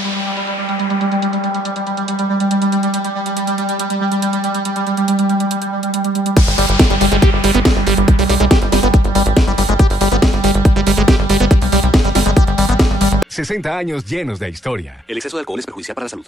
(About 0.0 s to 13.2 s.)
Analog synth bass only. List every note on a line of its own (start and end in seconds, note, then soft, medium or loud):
6.47 6.55 G1 medium
6.58 6.66 G1 loud
6.69 6.76 G1 medium
6.90 6.98 G1 medium
7.01 7.09 G1 loud
7.12 7.19 G1 medium
7.33 7.41 G1 medium
7.44 7.51 G1 loud
7.54 7.62 G1 loud
7.76 7.84 G1 medium
7.87 7.94 G1 loud
7.97 8.05 G1 loud
8.19 8.26 B1 medium
8.29 8.37 B1 loud
8.40 8.48 B1 medium
8.62 8.69 G1 medium
8.72 8.80 G1 loud
8.83 8.91 G1 medium
9.04 9.12 G1 medium
9.15 9.23 G#1 loud
9.26 9.34 G#1 loud
9.47 9.55 G1 medium
9.58 9.66 G1 loud
9.69 9.76 G1 medium
9.90 9.98 G1 medium
10.01 10.09 G1 loud
10.12 10.19 G1 medium
10.33 10.41 G1 medium
10.44 10.51 G1 loud
10.54 10.62 G1 medium
10.76 10.84 G1 medium
10.87 10.94 G1 loud
10.97 11.05 G1 loud
11.19 11.26 G1 medium
11.29 11.37 G1 loud
11.40 11.48 G1 medium
11.62 11.69 B1 medium
11.72 11.80 B1 loud
11.83 11.91 B1 medium
12.04 12.12 G1 medium
12.15 12.23 G1 loud
12.26 12.34 G1 medium
12.47 12.55 G1 medium
12.58 12.66 G#1 loud
12.69 12.76 G#1 loud
12.90 12.98 G#1 medium
13.01 13.09 G#1 medium
13.12 13.19 G#1 medium